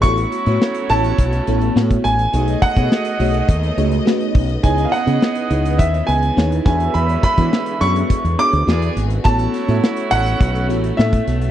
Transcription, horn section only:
\new Staff \with { instrumentName = "Horn section" } { \time 4/4 \key a \lydian \tempo 4 = 104 <fis e' cis''>2.~ <fis e' cis''>8 r8 | <a gis' dis''>2.~ <a gis' dis''>8 r8 | <b gis' dis''>2. r8 <cis' b' e''>8~ | <cis' b' e''>2~ <cis' b' e''>8 r8 <b gis' d''>8 r8 |
<fis e' cis''>2.~ <fis e' cis''>8 r8 | }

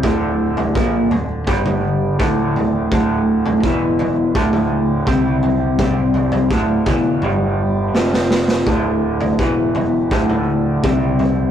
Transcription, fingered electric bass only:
\new Staff \with { instrumentName = "Fingered electric bass" } { \clef bass \time 4/4 \key d \dorian \tempo 4 = 83 d,,4 bes,,8 d,,8 g,,4 d,,4 | d,,4 e,,4 d,,4 c,4 | c,4 d,,8 e,,8 g,,4 f,,4 | d,,4 e,,4 d,,4 c,4 | }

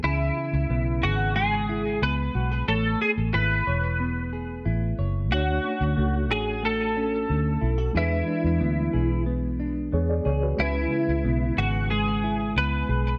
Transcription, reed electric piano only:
\new Staff \with { instrumentName = "Reed electric piano" } { \time 4/4 \key cis \phrygian \tempo 4 = 91 << { r1 | r1 | r1 | r2. <gis' cis''>16 <gis' d''>16 <gis' cis''>16 <fis' b'>16~ |
<fis' b'>16 r2. r8. | } \\ { r1 | r1 | <a d' fis' cis''>1 | <gis d' e' b'>1 |
<gis cis' e' b'>1 | } >> }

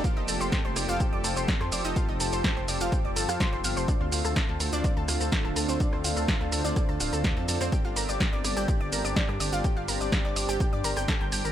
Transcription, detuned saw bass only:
\new Staff \with { instrumentName = "Detuned saw bass" } { \clef bass \time 4/4 \key d \minor \tempo 4 = 125 r16 f,,16 f,,16 f,,16 r16 f,,16 f,,16 f,,16 r16 f,,16 f,,16 f,,16 r16 f,16 f,,16 f,,16 | r16 f,,16 f,,16 f,,16 r16 f,,16 f,,16 f,,16 r16 f,,16 g,,16 f,16 r16 f,,16 g,,16 f,,16 | r16 d,16 d,16 d,16 r16 d,16 d,16 d,16 r16 d,16 d,16 d,16 r16 d,,16 d,16 d,16 | r16 d,16 d,16 d,16 r16 d,16 d,16 d,16 r16 d,16 d,,16 d,8 f,16 f,16 f,16 |
r16 g,,16 g,,16 g,,16 r16 g,,16 g,,16 g,,16 r16 g,,16 g,,16 g,,16 r16 g,16 g,,16 g,,16 | r16 g,,16 g,,16 g,,16 r16 g,,16 g,,16 g,,16 r16 g,16 g,,16 g,,16 r16 g,,16 g,,16 g,,16 | }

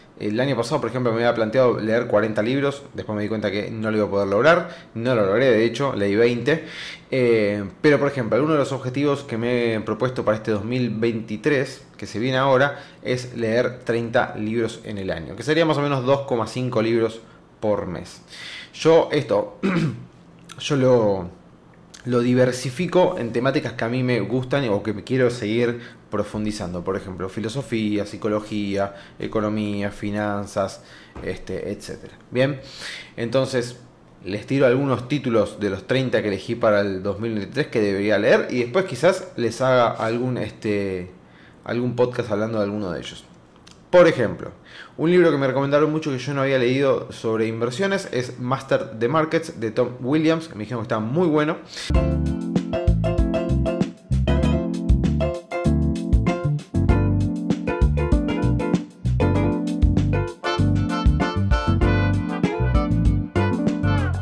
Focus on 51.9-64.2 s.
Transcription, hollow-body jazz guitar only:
\new Staff \with { instrumentName = "Hollow-body jazz guitar" } { \time 4/4 \key g \mixolydian \tempo 4 = 97 <f' c'' e''>16 r4 <f' c'' e''>16 r16 <f' c'' e''>16 r16 <f' c'' e''>16 r16 <f' c'' e''>16 r8. <f' c'' e''>16 | <f' c'' e''>16 r4 <f' c'' e''>16 r16 <f' c'' f''>16 r4 <f' c'' f''>16 r8. | <f' a' b'>16 r4 <f' a' b'>16 r16 <f' a' b'>16 r16 <f' a' b'>16 r16 <f' a' b'>16 r8. <f' a' b'>16 | <f' a' b'>16 r4 <f' a' b'>16 r16 <f' a' d''>16 r4 <f' a' d''>16 r8. |
<f' a' b'>16 r8. <f' a' b'>16 r4 r16 <f' a' b'>16 r4 r16 | }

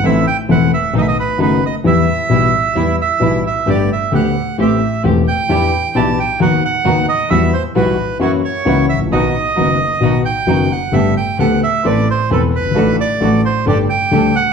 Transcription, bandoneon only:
\new Staff \with { instrumentName = "Bandoneon" } { \time 4/4 \key e \minor \tempo 4 = 132 e''8 g''8 fis''8 e''8 dis''32 e''32 dis''16 b'8 b'8 dis''8 | e''2~ e''8 e''4 e''8 | d''8 e''8 fis''4 e''4 r8 g''8~ | g''4 a''8 g''8 fis''8 fis''4 dis''8 |
e''8 c''8 b'4 cis''8 cis''4 e''8 | dis''2~ dis''8 g''4 fis''8 | e''8 g''8 fis''8 e''8 d''8 c''8 a'8 b'8~ | b'8 d''4 c''8 d''8 g''4 fis''8 | }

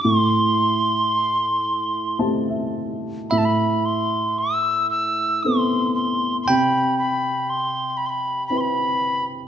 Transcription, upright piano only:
\new Staff \with { instrumentName = "Upright piano" } { \time 3/4 \key a \minor \tempo 4 = 57 << { r2 a''16 e''8. | r2. | r2. | } \\ { a,2 <a c' g'>4 | a,2 <b c' a'>4 | c2 <c' e' b'>4 | } >> }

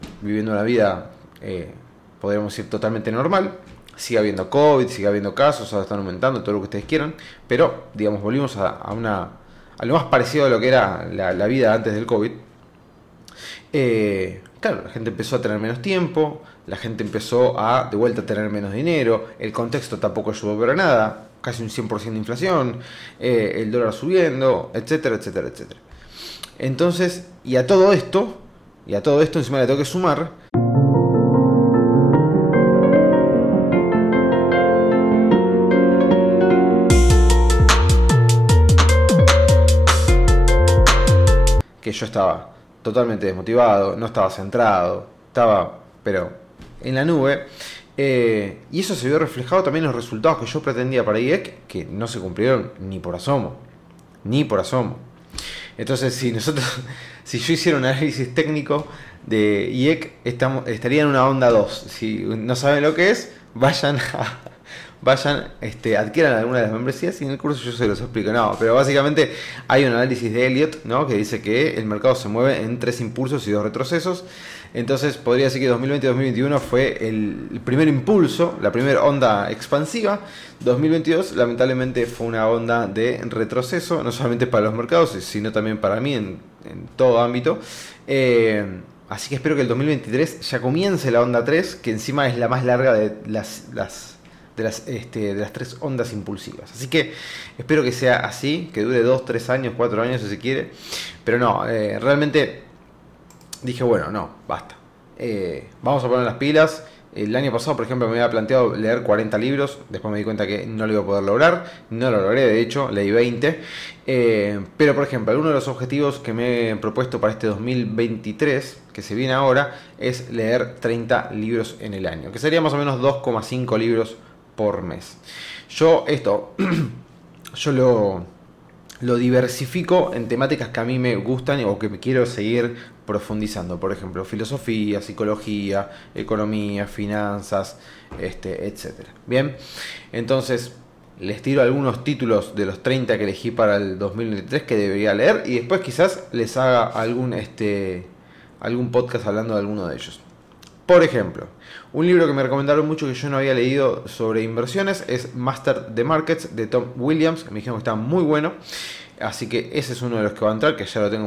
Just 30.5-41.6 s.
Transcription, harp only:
\new Staff \with { instrumentName = "Harp" } { \time 4/4 \key bes \minor \tempo 4 = 151 f'8 a'8 bes'8 a'8 bes'4 a'8 r8 | bes'4 c''8. des''16 c''8 bes'4. | f'8 a'8 c''8 bes'8 c''4 a'8 r8 | bes'4 c''8. des''16 bes'8. ges'16 f'4 |
f'8 a'8 bes'8 a'8 bes'4 a'8 r8 | bes'4 c''8. des''16 c''8 bes'4. | f'8 a'8 c''8 bes'8 c''4 a'8 r8 | }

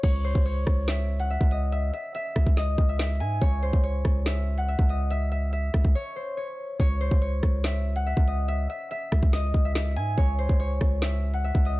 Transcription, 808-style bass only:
\new Staff \with { instrumentName = "808-style bass" } { \clef bass \time 4/4 \key cis \minor \tempo 4 = 142 cis,8. cis,8. cis,4.~ cis,16 cis,8.~ | cis,8 r4 cis,16 cis,8. cis,4 gis,8 | cis,8. cis,8. cis,4.~ cis,16 cis,8.~ | cis,4. cis,16 cis,16 r2 |
cis,8. cis,8. cis,4.~ cis,16 cis,8.~ | cis,8 r4 cis,16 cis,8. cis,4 gis,8 | cis,8. cis,8. cis,4.~ cis,16 cis,8. | }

